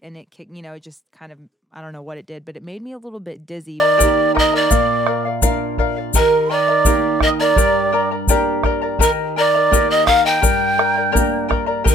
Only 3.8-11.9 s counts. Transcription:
Already playing: D#3 D5 D6
3.81 A#4 D#5 A#5
3.98 A#3 G4 A#4 G5 A#5, bombo low, shaker
4.02 D#4 G4
4.35 A#4 D#5 G5 A#5 D#6, bombo rim, bombo low
4.39 D#5
4.52 A#4 D5 D#5 A#5 D6
4.70 A#2 A#4 D5 F5, bombo low, shaker
5.07 A#4 D5 F5, bombo rim
5.25 D5 F5
5.42 A#3 D4 F4 A#4 D5 F5, bombo low, shaker
5.78 A#4 D5 F5, bombo low
5.96 D5 F5
6.14 D#3 G4 A#4 D#5 G5 A#5, bombo low, shaker
6.50 A#4 D5 D#5 G5 A#5 D6
6.68 A#4 D#5 A#5
6.85 A#3 D#4 G4 A#4 G5 A#5, bombo low, shaker
7.21 A#4 D#5 G5 A#5, bombo rim, bombo low
7.26 D#6
7.39 A#4 D5 D#5 A#5
7.43 D6
7.56 G2 G4 A#4 D5 G5 A#5, bombo low, shaker
7.92 A#4 D5 G5 A#5
8.11 A#4 D5 A#5
8.27 A#3 D4 G4 A#4 D5 G5 A#5, bombo low, shaker
8.63 A#4 D5 G5 A#5, bombo rim, bombo low
8.82 A#4 D5 A#5
8.99 D#3 G4 A#4 D#5 G5 A#5, bombo low, shaker
9.03 A#4 A#5
9.36 A#4 D5 D#5 G5 A#5
9.41 D6
9.54 A#4 D#5 A#5
9.71 A#3 D#4 G4 A#4 D#5 G5 A#5, bombo low, shaker
9.91 D#5 D#6
10.06 A#4 D#5 F5 G5 A#5 F6, bombo rim, bombo low
10.25 A#4 D#5 G5 A#5 G6
10.42 G2 G4 A#4 D5 G5 A#5, bombo low, shaker
10.78 A#4 D5 G5 A#5, bombo rim
10.96 A#4 D5 A#5
11.12 A#3 D4 G4 A#4 D5 G5 A#5, bombo low
11.17 shaker
11.49 A#4 D5 G5 A#5, bombo rim, bombo low
11.66 A#4 D5 A#5
11.84 D#3 G4 A#4 D#5 G5 A#5, bombo low, shaker
11.88 A#5

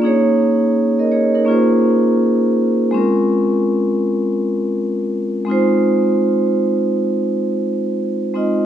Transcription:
0.00 A#3 C#4 D#4
0.05 G#4 C#5
0.99 A#4 D#5
1.12 G#4 C#5
1.35 D#4 A#4
1.45 A#3 C#4 F4
1.49 G#4 C5
2.91 G#3 C4 C#4
2.96 F4 A#4
5.45 G#3 C4 D#4
5.50 F4 C5
8.34 G#3 C4 D#4 F4 D#5

